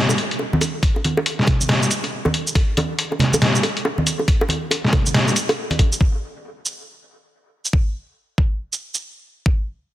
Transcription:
0.09 high bongo, shaker
0.18 closed hi-hat
0.31 closed hi-hat
0.39 high bongo
0.53 high conga
0.61 closed hi-hat, high bongo, shaker
0.83 kick, closed hi-hat
0.96 high bongo
1.04 closed hi-hat, high conga
1.17 high bongo
1.26 closed hi-hat
1.39 snare
1.47 kick, closed hi-hat, high bongo, low conga
1.61 high conga, shaker
1.69 snare, closed hi-hat, high bongo
1.82 shaker
1.91 closed hi-hat, shaker
2.03 closed hi-hat, high bongo
2.25 high bongo, high conga
2.34 closed hi-hat
2.47 shaker
2.55 kick, closed hi-hat, high bongo
2.77 closed hi-hat, high bongo, high conga
2.99 closed hi-hat
3.12 high bongo
3.19 snare, closed hi-hat, low conga
3.33 high bongo, high conga, shaker
3.42 snare, closed hi-hat
3.55 shaker
3.63 closed hi-hat, high bongo
3.77 closed hi-hat
3.85 high bongo
3.98 high conga
4.07 closed hi-hat, shaker
4.19 high bongo
4.28 kick, closed hi-hat
4.41 high bongo
4.49 closed hi-hat, high conga
4.71 closed hi-hat, high bongo
4.84 snare
4.93 kick, closed hi-hat, high bongo, low conga
5.06 high conga, shaker
5.14 snare, closed hi-hat
5.28 high bongo, shaker
5.36 closed hi-hat, shaker
5.49 closed hi-hat, high bongo
5.70 closed hi-hat, high conga
5.79 kick, closed hi-hat, high bongo
5.92 shaker
6.01 kick
6.66 shaker
7.65 shaker
7.73 kick
8.38 kick
8.73 shaker
8.94 shaker
9.46 kick

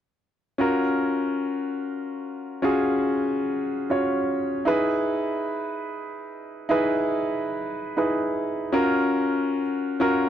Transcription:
0.58 C#4 F4 F#4 A#4
2.62 C#4 F4 F#4 G#4
3.90 C#4 F4 F#4 C#5
4.65 D#4 E4 G#4 B4
6.69 D#4 E4 G#4 B4
7.97 D#4 E4 G#4 B4
8.72 C#4 F4 F#4 A#4
10.00 C#4 F4 F#4 A#4

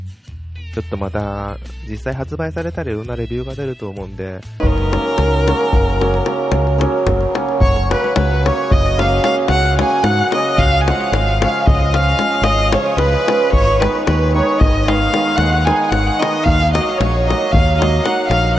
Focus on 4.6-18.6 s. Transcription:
4.63 F#1 A#4, davul low
4.78 davul high
4.91 C#3 F#3 A#3 C#4, davul high
5.18 C#2, davul high
5.48 C#3 F#3 A#3 C#4, davul high
5.61 davul high
5.73 F#1, davul low
6.00 C#3 F#3 A#3 C#4, davul high
6.14 davul high
6.25 C#3 F#3 A#3 C#4, davul high
6.52 C#2, davul high
6.67 davul high
6.78 C#3 F#3 A#3 C#4, davul high
7.06 F#1, davul high, davul low
7.21 davul high
7.34 C#3 F#3 A#3 C#4, davul high
7.49 davul high
7.60 F#1 C#5, davul low
7.76 davul high
7.89 C#3 F#3 A#3 C#4 B4, davul high
8.04 davul high
8.15 C#2 B4, davul high
8.45 C#3 F#3 A#3 C#4 C#5, davul high
8.70 F#1 D#5, davul low
8.86 davul high
8.98 C#3 F#3 A#3 C#4 F5, davul high
9.23 C#3 F#3 A#3 C#4 F5, davul high
9.48 C#2 F#5, davul high
9.63 davul high
9.77 C#3 F#3 A#3 C#4 G#5, davul high
9.90 davul high
10.03 G#2 F#5, davul high
10.19 davul high
10.32 C#3 F#3 A#3 C#4 D#5, davul high
10.56 C#2 F5, davul low
10.81 G#5
10.88 C#3 F3 G#3 C#4 F#5, davul high
11.00 davul high
11.11 G#1 F5, davul high
11.40 C#3 F5, davul high
11.44 F3 G#3 C#4
11.66 C#2 D#5, davul low
11.81 davul high
11.94 C#3 F3 G#3 C#4 F5, davul high
12.19 C#3 F3 G#3 C#4, davul high
12.42 G#1 D#5, davul high
12.59 davul high
12.71 C#3 F3 G#3 C#4 C#5, davul high
12.86 davul high
12.97 C#2 B4, davul high
13.13 davul high
13.27 C#3 F3 G#3 C#4, davul high
13.50 G#1 C#5, davul low
13.68 davul high
13.79 D#3 G#3 B3 D#4 B4, davul high
13.95 davul high
14.04 D#2 B4, davul high
14.34 D#3 G#3 B3 D#4 C#5
14.58 G#1 D#5, davul low
14.75 davul high
14.87 D#3 G#3 B3 D#4 F5, davul high
15.12 D#3 G#3 B3 D#4, davul high
15.36 D#2 F#5, davul high
15.53 davul high
15.65 D#3 G#3 B3 G#5, davul high
15.69 D#4
15.88 G#1 F#5
15.92 davul high
16.07 davul high
16.19 D#3 G#3 B3 D#4 D#5, davul high
16.44 D#2 F5, davul low
16.62 davul high
16.73 F#3 A#3 D#4 F#4 D#5, davul high
16.89 davul high
16.97 A#1 C#5, davul high
17.26 F#3 A#3 D#4 F#4 D#5
17.30 davul high
17.42 davul high
17.50 D#2 F5
17.55 davul low
17.75 F#3 D#5 F5
17.79 A#3 D#4 F#4, davul high
18.03 F#3 A#3 D#4 F#4 F#5, davul high
18.26 A#1 F5
18.31 davul high

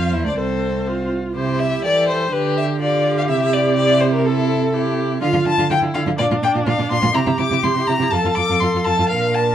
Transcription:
Already playing: F2 F4 C5 F5
0.12 E2 E4 E5
0.24 D2 D4 D5
0.37 C2 C4 A4 C5
0.87 F4
1.34 C3 E4 G4 C5
1.60 E5
1.84 E3 G4 A4 D5
2.08 C5
2.32 D3 G4 B4
2.57 E5
2.79 F4 G4 D5
3.17 F5
3.29 C3 E4 E5
3.42 E5
3.53 D5
3.76 D5
4.01 C5
4.13 A#4
4.25 E4 A4
4.73 E4 G4
5.21 D3 F4 F5
5.33 D3 F4
5.45 D3 F4 A5
5.58 D3 F4
5.70 D3 E4 F4 G5
5.81 D3 F4
5.94 D3 F4 F5
6.07 D3 F4
6.18 A#2 D4 F4 D5
6.31 A#2 F4
6.43 A#2 F4 G5
6.55 A#2 F4
6.67 A#2 F4 F5
6.78 A#2 F4
6.91 A#2 F4 C6
7.02 A#2 F4
7.13 C3 E4 G4 A#5
7.26 C3 E4
7.38 C3 E4 D6
7.51 C3 E4
7.63 C3 E4 C6
7.75 C3 E4
7.87 C3 E4 A#5
7.99 C3 E4
8.11 F2 F4 A4 A5
8.24 F2 F4
8.35 F2 F4 D6
8.49 F2 F4
8.60 F2 F4 C6
8.74 F2 F4
8.85 F2 F4 A5
8.99 F2 F4
9.09 A#2 D4 A#4 F5
9.34 A5

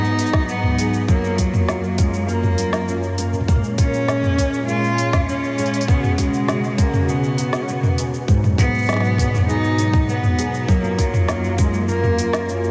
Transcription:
Already playing: G#2 F#3 B3 D#4 G#4
0.04 shaker
0.19 D#4, open hi-hat, shaker
0.26 shaker
0.33 kick, snare
0.49 B3, shaker
0.63 mid tom
0.79 G#4, open hi-hat, shaker
0.94 shaker
1.08 F#2 F#3 A#3 F4, kick, shaker
1.24 shaker
1.38 F#3 F4, kick, open hi-hat, shaker
1.54 mid tom, shaker
1.68 A#4, snare, shaker
1.84 shaker
1.98 G#3 C#4, kick, open hi-hat, shaker
2.14 shaker
2.28 A#3 A#4, shaker
2.43 mid tom, shaker
2.58 F4, open hi-hat, shaker
2.73 snare, shaker
2.88 C#4, shaker
3.03 shaker
3.18 A#4, open hi-hat, shaker
3.33 mid tom, shaker
3.41 mid tom
3.48 A#2 G#3 A#3 C#4, kick, mid tom, shaker
3.56 mid tom
3.64 shaker
3.78 C#4 F4, kick, open hi-hat, shaker
3.94 shaker
4.08 G#4, snare, shaker
4.23 mid tom, shaker
4.38 C#4, kick, open hi-hat, shaker
4.54 shaker
4.68 F4 G#4, shaker
4.84 shaker
4.98 F4, open hi-hat, shaker
5.13 kick, snare, mid tom, shaker
5.28 C#4, shaker
5.44 shaker
5.58 G#4, open hi-hat, shaker
5.66 open hi-hat
5.74 open hi-hat, shaker
5.81 open hi-hat
5.88 B2 C#3 B3 F#4, kick, shaker
6.04 mid tom, shaker
6.18 G#3 F#4, kick, open hi-hat, shaker
6.34 shaker
6.48 G#4, snare, shaker
6.64 shaker
6.78 A#3, kick, open hi-hat, shaker
6.94 mid tom, shaker
7.08 B3 G#4, shaker
7.24 shaker
7.38 F#4, open hi-hat, shaker
7.53 snare, shaker
7.62 C#4
7.68 B3, shaker
7.80 A#3, mid tom, shaker
7.89 B3
7.98 G#4, open hi-hat, shaker
8.14 shaker
8.28 G#2 F#3, kick, shaker
8.44 mid tom, shaker
8.58 B3 D#4, kick, open hi-hat, shaker
8.75 shaker
8.79 shaker
8.82 shaker
8.86 G#4, snare, shaker
8.89 snare, shaker
8.96 snare
9.00 snare
9.05 shaker
9.18 B3, kick, open hi-hat, shaker
9.34 mid tom, shaker
9.48 D#4 G#4, shaker
9.64 shaker
9.78 D#4, open hi-hat, shaker
9.93 kick, shaker
10.08 B3, shaker
10.23 mid tom, shaker
10.39 G#4, open hi-hat, shaker
10.54 shaker
10.68 F#2 F#3 A#3 F4, kick, shaker
10.84 shaker
10.98 F#3 F4, kick, open hi-hat, shaker
11.14 mid tom, shaker
11.28 A#4, snare, shaker
11.44 shaker
11.58 G#3 C#4, kick, open hi-hat, shaker
11.74 shaker
11.88 A#3 A#4, shaker
12.04 mid tom, shaker
12.19 F4, open hi-hat, shaker
12.33 snare, shaker
12.49 C#4, shaker
12.64 shaker

